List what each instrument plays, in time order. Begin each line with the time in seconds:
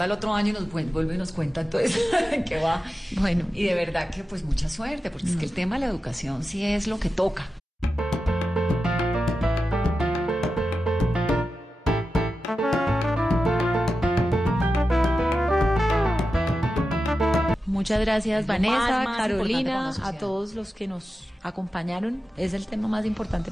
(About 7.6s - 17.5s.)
7.83 upright bass D2, high bongo, high conga
7.98 grand piano A3 A4 C5, high bongo, high conga
8.12 high bongo, high conga
8.26 upright bass F2, grand piano A3 A4 C5, high bongo, high conga
8.41 high bongo, high conga
8.56 grand piano A3 A4 C5, high conga
8.69 upright bass A#1, high bongo, low bongo, high conga
8.84 grand piano F3 F4 F5, high bongo, high conga
8.99 grand piano F3 F4 F5, high bongo, high conga
9.13 grand piano A#3 A#4 D5, high bongo, high conga
9.28 high bongo, high conga
9.41 upright bass A1, grand piano E3 E4 E5, high bongo
9.56 high bongo, high conga
9.71 grand piano G3 G4 A4, high conga
9.84 upright bass D2, high bongo, low bongo, high conga
10.00 grand piano F3 F4 F5, high bongo, high conga
10.15 high bongo, high conga
10.28 grand piano A3 A4 C5, high bongo, high conga
10.43 high bongo, high conga
10.57 upright bass F2, grand piano A3 A4 C5, high bongo, high conga
10.72 high bongo, high conga
10.86 grand piano A3 A4 C5, high conga
11.00 upright bass A#1, high bongo, low bongo, high conga
11.14 grand piano F3 F4 F5, high bongo
11.29 upright bass A#1, grand piano D4 F4 A#4, low bongo, high conga
11.86 upright bass A1, grand piano E4 G4 A4, low bongo, high conga
12.15 upright bass A1, grand piano E4 G4 A4, low bongo, high conga
12.44 high bongo, high conga
12.48 trombone A3
12.58 grand piano A3 A4 A5, trombone C#4, high bongo, high conga
12.73 grand piano F4 F5 F6, high bongo, high conga
12.87 upright bass A1, grand piano A3 A4 A5, high bongo, high conga
13.02 trombone D4, high bongo, high conga
13.16 grand piano D4 D5 D6, trombone E4, high conga
13.31 upright bass A#1, high bongo, low bongo, high conga
13.45 grand piano A3 A4 A5, trombone F4, high bongo, high conga
13.59 grand piano F3 F4 F5, high bongo, high conga
13.74 grand piano A3 A4 A5, high bongo, high conga
13.88 high bongo, high conga
14.02 upright bass F2, grand piano F3 F4 F5, high bongo
14.17 high bongo, high conga, low conga
14.32 grand piano A3 A4 A5, high conga, low conga
14.45 upright bass B1, grand piano A#3 A#4 A#5, high bongo, low bongo, high conga
14.60 grand piano G4 G5 G6, high bongo, high conga
14.75 trombone D4, high bongo, high conga
14.90 grand piano B3 B4 B5, trombone E4, high bongo, high conga
15.04 grand piano G4 G5 G6, high bongo, high conga
15.18 upright bass D2, grand piano B3 B4 B5, high bongo, high conga
15.32 trombone F4, high bongo, high conga
15.48 grand piano D4 D5 D6, trombone G4, high conga
15.61 upright bass A1, high bongo, low bongo, high conga
15.76 grand piano A3 A4 A5, trombone A4, high bongo, high conga
15.90 grand piano E3 E4 E5, high bongo, high conga
16.04 grand piano A3 A4 A5, high bongo, high conga
16.19 high bongo, high conga
16.33 upright bass E2, grand piano E3 E4 E5, high bongo
16.47 high bongo, high conga, low conga
16.63 grand piano A3 A4 A5, high conga, low conga
16.76 upright bass D2, grand piano C#4 C#5 C#6, high bongo, low bongo, high conga
16.91 grand piano E4 E5 E6, high bongo, high conga
17.06 trombone D4, high bongo, high conga
17.20 grand piano A3 A4 A5, trombone E4, high bongo, high conga
17.34 grand piano E4 E5 E6, high bongo, high conga
17.48 upright bass A1, grand piano A3 A4 A5, high bongo, high conga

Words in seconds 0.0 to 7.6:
el otro año y nos vuel- vuelve y nos cuenta entonces qué va. Bueno. Y de verdad que pues mucha suerte, porque es que el tema de la educación sí es lo que toca.